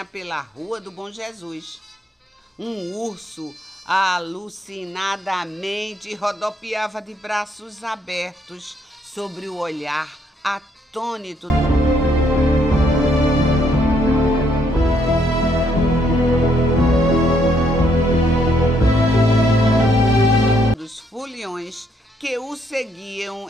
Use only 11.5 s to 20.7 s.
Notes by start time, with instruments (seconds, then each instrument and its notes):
Already playing: detuned saw bass D1, double bass section D2, cello section D3, viola section F3 C4, french horn section A3 C4, violin section F4 F5, sub drop
11.68 analog synth bass D2, synth arpeggio sound D3, viola section A3 D4, violin section C4 C5, taiko
12.03 analog synth bass D2, viola section F3 C4, synth arpeggio sound C4
12.37 analog synth bass D2, viola section A3 D4, synth arpeggio sound C4
12.71 analog synth bass D2, synth arpeggio sound D3, viola section F3 C4, violin section D4 D5, taiko
13.05 analog synth bass D2, viola section A3 D4, synth arpeggio sound C4
13.39 analog synth bass D2, viola section F3 C4, synth arpeggio sound F3
13.73 analog synth bass D2, synth arpeggio sound D3, violin section A3 A4, viola section A3 D4, taiko
14.07 analog synth bass D2, viola section F3 C4, synth arpeggio sound C4
14.41 analog synth bass D2, viola section A3 D4, synth arpeggio sound C4
14.74 detuned saw bass E1, double bass section E1, cello section E2, analog synth bass E2, synth arpeggio sound E3, viola section E3 B3, french horn section G#3 B3, violin section E4 E5, taiko
15.08 analog synth bass E2, viola section G#3 E4, synth arpeggio sound E4
15.42 analog synth bass E2, viola section E3 B3, synth arpeggio sound G#3
15.76 analog synth bass E2, synth arpeggio sound E3, viola section G#3 E4, violin section B3 B4, taiko
16.10 analog synth bass E2, viola section E3 B3, synth arpeggio sound E4
16.43 analog synth bass E2, viola section G#3 E4, synth arpeggio sound E4
16.77 analog synth bass E2, viola section E3 B3, synth arpeggio sound E3, violin section C#4 C#5, taiko
17.11 analog synth bass E2, viola section G#3 E4, synth arpeggio sound E4
17.45 analog synth bass E2, viola section E3 B3, synth arpeggio sound G#3
17.79 analog synth bass E2, synth arpeggio sound E3, viola section G#3 E4, violin section B3 B4, taiko
18.14 analog synth bass E2, viola section E3 B3, synth arpeggio sound E4
18.47 analog synth bass E2, viola section G#3 E4, synth arpeggio sound E4
18.80 detuned saw bass A1, double bass section A1, cello section A2, analog synth bass A2, french horn section G3 C4, synth arpeggio sound A3, viola section A3 C4, violin section E4 E5, taiko
19.14 analog synth bass A2, viola section G3 A3, synth arpeggio sound G4
19.49 analog synth bass A2, viola section A3 C4, synth arpeggio sound C4
19.82 analog synth bass A2, viola section G3 A3, synth arpeggio sound A3, violin section G4 G5, taiko
20.16 analog synth bass A2, viola section A3 C4, synth arpeggio sound G4
20.50 analog synth bass A2, viola section G3 A3, synth arpeggio sound G4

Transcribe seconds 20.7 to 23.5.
dos foliões que o seguiam